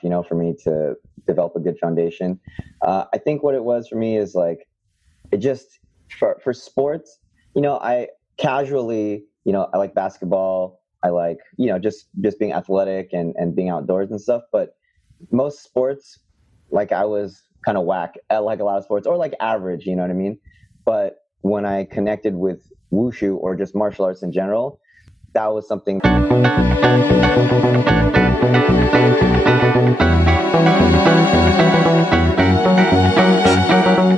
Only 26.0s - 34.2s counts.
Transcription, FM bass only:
26.05 B1
26.31 B2
26.57 B1
26.84 B2
27.10 B1
27.37 B2
27.51 B2
27.63 B2
27.90 A1
28.16 B1
28.42 B2
28.69 B1
28.95 B2
29.21 B1
29.48 B2
29.62 B2
29.75 B2
30.01 E2
30.54 E3
30.80 E2
31.06 E3
31.33 E2
31.60 E3
31.74 E3
31.86 E3
32.13 E2
32.39 F#2
32.66 F#3
32.92 F#2
33.19 F#3
33.45 F#2
33.72 F#3
33.86 F#3
33.98 F#3

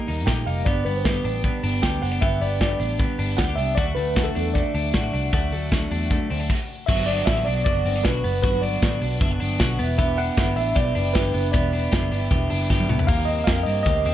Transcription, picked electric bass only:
0.09 D#2
0.27 A#2
0.47 F1
0.66 G1
0.85 G1
1.25 A1
1.64 G1
1.83 D2
2.02 F#1
2.22 G1
2.40 G1
2.80 A1
3.19 G1
3.39 D2
3.58 C2
3.77 D2
3.97 D2
4.36 E2
4.75 D2
4.94 A2
5.13 C2
5.33 D2
5.52 D2
5.91 E2
6.31 D2
6.89 G1
7.27 A1
7.47 B1
7.66 F#1
7.86 G1
8.05 B1
8.25 F#1
8.44 G1
8.83 A1
9.02 B1
9.21 F#1
9.41 G1
9.60 B1
9.79 E1
10.38 G1
10.57 A1
10.76 B1
10.96 F#1
11.16 G1
11.34 F#1
11.54 E1
11.93 F#1
12.12 G1
12.31 E1
12.51 F#1
12.70 G1
12.89 C2
13.09 D#2
13.47 F2
13.66 G2
13.86 D2
14.05 D#2

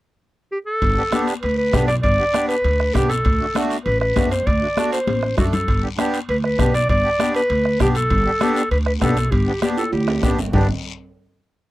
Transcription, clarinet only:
0.52 G4
0.66 A4
1.42 B4
1.58 B4
1.88 D5
2.03 D5
2.48 B4
2.94 G4
3.09 A4
3.85 B4
4.00 B4
4.31 C5
4.47 D5
4.93 C5
5.38 F#4
5.53 A4
6.30 B4
6.45 B4
6.75 D5
6.90 D5
7.36 B4
7.81 G4
7.96 A4
8.72 B4
8.87 B4
9.01 A4
9.31 G4
9.63 G4
9.78 A4
9.93 G4
10.54 D4

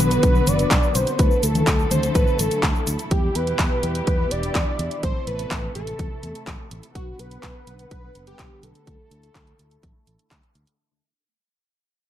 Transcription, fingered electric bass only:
0.00 B1
0.23 B1
0.47 F#1
0.71 B1
0.95 B1
1.19 D2
1.43 D2
1.67 D2
1.91 D2
2.15 A1
2.39 A1
2.63 D2
2.87 D2
3.11 E2
3.35 E2
3.59 E2
3.83 E2
4.07 E2
4.31 E1
4.55 E2
4.79 E2
5.03 A1
5.27 A1
5.51 A1
5.75 A1
5.99 E2
6.23 E2
6.47 A1
6.71 A1
6.95 B1
7.19 B1
7.43 B1
7.67 B1
7.91 B1
8.15 F#1
8.39 B1
8.63 B1
8.87 D2
9.11 D2
9.35 D2
9.59 D2
9.83 A1
10.07 A1
10.31 D2
10.55 D2

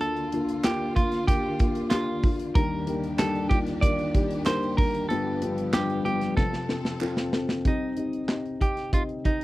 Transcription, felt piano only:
Already playing: D2 D3 A#3 D4 F4
0.34 A#3 D4 F4
0.65 A#3 D4 F4
0.97 A#3 D4 F4
1.28 A#3 D4 G4
1.60 A#3 D4 F4
1.92 A#3 D4 G4
2.24 A#3 D4 F4
2.56 D#2 D#3 G3 A#3 D4 D#4 A#4
2.87 G3 A#3 D4 D#4 A#4
3.19 G3 A#3 D4 D#4 G4
3.51 G3 A#3 D4 D#4 F4
3.82 G3 A#3 D4 D#4 A#4
4.14 G3 A#3 D4 D#4 G4
4.46 G3 A#3 D4 D#4 A#4
4.78 G3 A#3 D4 D#4 A#4
5.10 G1 G2 G3 B3 D4 F4 B4
5.42 G3 B3 D4 F4 B4
5.74 G3 B3 D4 F4 B4
6.05 G3 B3 D4 F4 B4
6.38 F1 F2 C4 F4 A4
6.69 C4 F4 A4
7.01 C4 F4 A4
7.33 C4 F4 A4
7.65 C2 C3 C4 D#4 G4 D#5
7.97 C4 D#4 G4 D#5
8.29 C4 D#4 G4 D#5
8.60 C4 D#4 G4 D#5
8.93 C4 D#4 G4 D#5
9.25 C4 D#4 G4 D#5

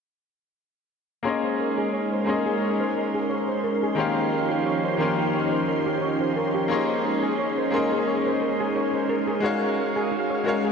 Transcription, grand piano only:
1.23 A#3 C#4 G#4 C6
1.28 D#5
2.24 A#3 G#4 C6
2.29 C#4 D#5
3.95 D#3 A#3 G4 C6
3.99 C#4 F5
4.97 D#3 A#3 G4 C6
5.01 C#4 F5
6.68 A#3 G#4 C6
6.72 C#4 D#5
7.70 A#3 G#4 C6
7.75 C#4 D#5
9.40 G#3 F#4 A#4
9.44 C#5 F5
10.44 G#3 F#4 A#4
10.48 C#5 F5

